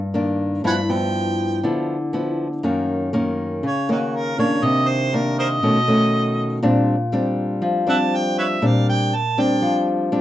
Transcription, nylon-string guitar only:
Already playing: G2
0.14 D#3 A#3 D4
0.64 G2 F3 B3 E4
0.89 F3 B3 E4
1.63 D3 F3 B3 E4
2.13 F3 B3 E4
2.63 F#2 D#3 A#3 C#4
3.13 D#3 A#3 C#4
3.63 C#3
3.89 D#3 A#3 C#4
4.38 D#3 A#3 D4
4.63 C3
5.13 D#3 A#3 D4
5.63 B2 D#3 A3 C#4
5.87 D#3 A3 C#4
6.62 A#2 G3 C4 D4
7.12 G3 C4 D4
7.62 F3
7.87 G3 C4 D4
8.62 A#2 G3 C4 D4
9.38 G3 C4 D4
9.62 F3
10.12 G3 C4 D4

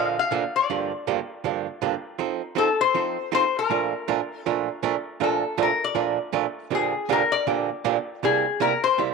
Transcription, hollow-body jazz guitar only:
Already playing: A#2 D3 F3 A#3 D4 A4
0.31 A#2 D3 F3 A#3 D4 A4
0.70 G2 D3 F3 A#3 D4 G4
1.07 G2 D3 F3 A#3 D4 G4
1.44 G2 D3 F3 A#3 D4 G4
1.82 G2 D3 F3 A#3 D4 G4
2.19 F3 C4 D#4 A4
2.55 F3 C4 D#4 A4
2.94 F3 C4 D#4 A4
3.32 F3 C4 D#4 A4
3.70 A#2 F3 A3 D4 F4 A#4
4.08 A#2 F3 A3 D4 F4 A#4
4.46 A#2 F3 A3 D4 F4 A#4
4.83 A#2 F3 A3 D4 F4 A#4
5.20 A#2 F3 A3 D4 F4 A#4
5.58 A#2 F3 A3 D4 F4 A#4
5.95 A#2 F3 A3 D4 F4 A#4
6.33 A#2 F3 A3 D4 F4 A#4
6.70 A#2 D3 F3 A#3 D4 G4
7.09 A#2 D3 F3 A#3 D4 G4
7.47 A#2 D3 F3 A#3 D4 G4
7.84 A#2 D3 F3 A#3 D4 G4
8.23 C3 G3 A#3 E4 G4
8.60 C3 G3 A#3 E4 G4
8.98 C3 G3 A#3 E4 G4

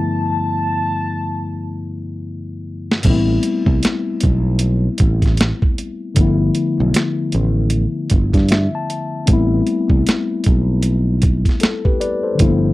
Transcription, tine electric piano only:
Already playing: G2 D3 F3 A3 B3 E4
3.03 B2 G3 A3
3.08 B3 C4 E4
6.15 D3 F3 A3
6.19 B3 E4
8.51 E5
8.75 A5
9.26 G3 A3 C4
9.31 B3 E4
11.61 A4
11.85 G4 B4
12.01 B4 D5
12.23 A4 C5
12.35 D3 F3 A3
12.40 A#3 E4
12.46 B3

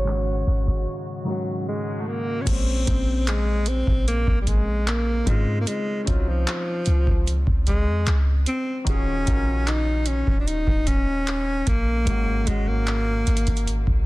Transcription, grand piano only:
Already playing: G#2 D#3 C#4 F#4
0.05 G#2 D#3 C#4
0.10 F#4
1.25 G#2 D#3 C#4
1.30 F#4
2.44 A#2 G#3 C4
2.49 C#4
2.85 A#2 G#3 C4
2.89 C#3
5.25 C#3 C4 D#4
5.29 F4
6.04 C4 C#4 D#4
6.09 F4
8.85 D#3 C#4 F4 F#4
8.89 G#4
9.25 D#3 C#4 F4 F#4
9.30 A#4
12.05 G#2 G#3 C#4
12.10 F#4
12.45 G#2 G#3 C#4
12.50 F#4

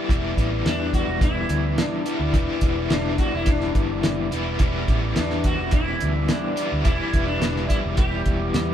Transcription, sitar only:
0.66 D4
0.94 F#4
1.22 E4
1.80 D4
2.92 D4
3.20 F#4
3.35 E4
3.49 D4
5.18 D4
5.45 F#4
5.73 E4
6.30 D4
6.85 E4
7.26 D4
7.68 E4
7.98 G4

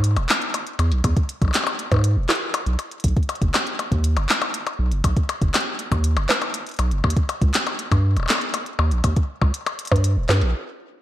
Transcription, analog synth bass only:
Already playing: G#2
0.17 E1
0.79 E2
0.92 B1
1.04 E2
1.42 B1
1.92 G#2
2.16 E1
2.66 B1
3.04 B1
3.42 F#1
3.92 D#2
4.17 F#1
4.79 B1
4.92 F#1
5.04 B1
5.41 F#1
5.92 D#2
6.16 F#1
6.79 B1
6.92 F#1
7.04 D#2
7.42 C#2
7.91 G2
8.16 D#1
8.79 D#2
8.91 A#1
9.04 D#2
9.42 C#2
9.92 G2
10.16 D#1
10.29 G2
10.42 A#1

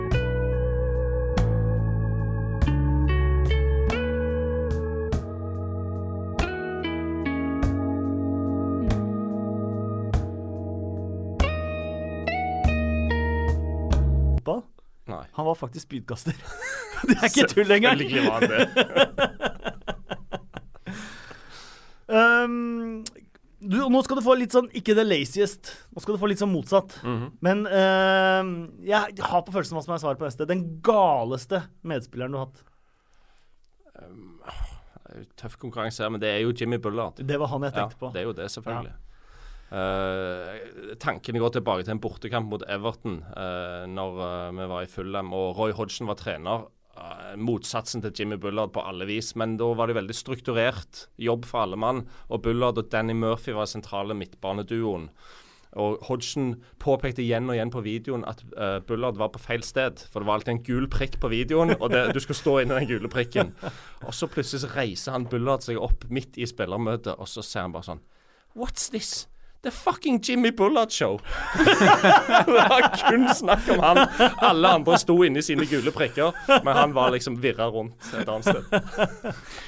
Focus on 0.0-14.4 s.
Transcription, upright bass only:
0.12 B1
1.37 A1
2.62 C#2
3.87 D#2
5.13 F#2
6.38 E2
7.63 F#2
8.87 G#2
10.14 F#2
11.39 E2
12.64 D#2
13.90 C#2

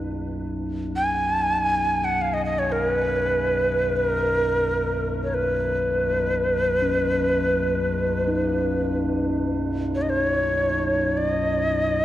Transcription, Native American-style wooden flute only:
0.96 G#5
2.04 F#5
2.21 F5
2.34 D#5
2.45 D#5
2.59 C#5
2.72 A#4
2.88 B4
3.96 A#4
5.24 C#5
5.34 B4
9.95 C#5
10.02 D#5
10.09 C#5
11.17 D#5

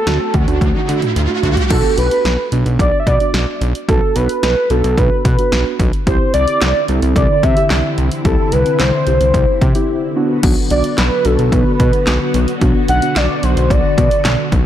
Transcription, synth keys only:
0.07 A3 D4 F#4
0.48 A3 D4 F#4
0.88 A3 D4 F#4
1.29 A3 D4 F#4
1.70 B3 D4 F#4
2.52 B3 D4 F#4
3.20 B3 D4 F#4
3.89 B3 D4 F#4
4.70 B3 D4 F#4
5.39 B3 D4 F#4
6.07 C4 E4 G4
6.89 C4 E4 A4
7.57 C4 E4 G4
8.25 C4 E4 G4
9.07 C4 E4 G4
9.75 C4 E4 G4
10.16 B3 D4 F#4
10.43 B3 D4 F#4
10.71 B3 D4 F#4
11.25 B3 D4 F#4
12.61 B3 D4 F#4
12.89 B3 D4 F#4
13.02 B3 D4 F#4

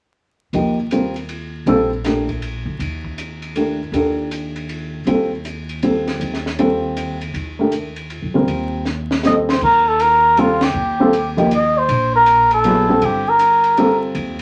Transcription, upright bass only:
0.53 D#2
1.66 A#1
2.65 D2
2.79 D#2
3.92 D#2
5.06 D#2
6.20 D#2
7.34 D#2
8.22 F2
8.35 D2
8.48 D#2
9.61 D#2
10.74 D#2
11.88 A#1
13.01 G1
14.15 D#2

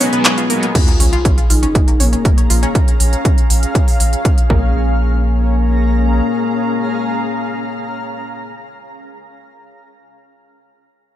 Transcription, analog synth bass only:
1.00 A#1
1.50 A#1
2.00 A#1
2.50 A#1
3.00 A#1
3.50 A#1
4.00 A#1
4.50 A#1

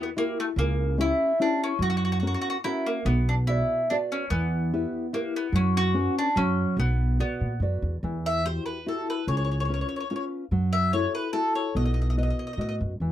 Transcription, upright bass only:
0.56 C#2
1.79 F#2
3.05 B1
4.30 E2
5.52 F#2
6.36 F#2
6.77 B1
7.41 A#2
7.60 F#2
7.82 E2
8.03 E2
9.27 C#2
10.51 F#2
11.75 B1
12.57 A2
12.81 F#2
13.00 E2

